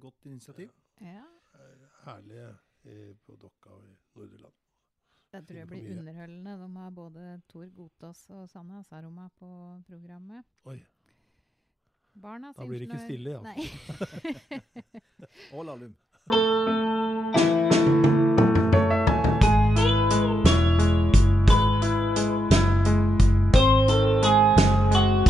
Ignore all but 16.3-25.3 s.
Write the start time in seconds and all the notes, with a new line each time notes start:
Already playing: A3
16.32 A3 A4
16.67 A3
17.34 E3 E4, snare
17.70 A3, snare
17.86 high tom
18.04 A3, high tom
18.37 A3, mid tom
18.55 mid tom
18.73 A3 C#5, mid tom
18.90 E5
19.07 G#5, floor tom
19.24 floor tom
19.41 G#1 G#3 G#4, kick, closed hi-hat
19.76 E4 B4, closed hi-hat
20.10 G#3, closed hi-hat
20.30 A4
20.44 E1 E4 C#5, snare, closed hi-hat
20.79 G#3, closed hi-hat
21.14 F#1, kick, closed hi-hat
21.47 G#1 G#3 B4, kick, closed hi-hat
21.82 E4, closed hi-hat
22.16 G#3, closed hi-hat
22.51 F#1 E4, snare, closed hi-hat
22.85 G#3, closed hi-hat
23.20 F#1, kick, closed hi-hat
23.53 G#1 C4 C5, kick, closed hi-hat
23.88 D#3 A4, closed hi-hat
24.22 G#3 G#4, closed hi-hat
24.56 F#1 G#3, snare, closed hi-hat
24.91 G#3 F#4, closed hi-hat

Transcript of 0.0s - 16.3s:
godt initiativ. Ja, Er herlige i, på Dokka og i Nordre Land. Det tror jeg blir underholdende. De har både Tor Gotaas og Sanna Saroma på programmet. Oi. Barnas Da blir det ikke stille, ja. Nei. Og Lahlum.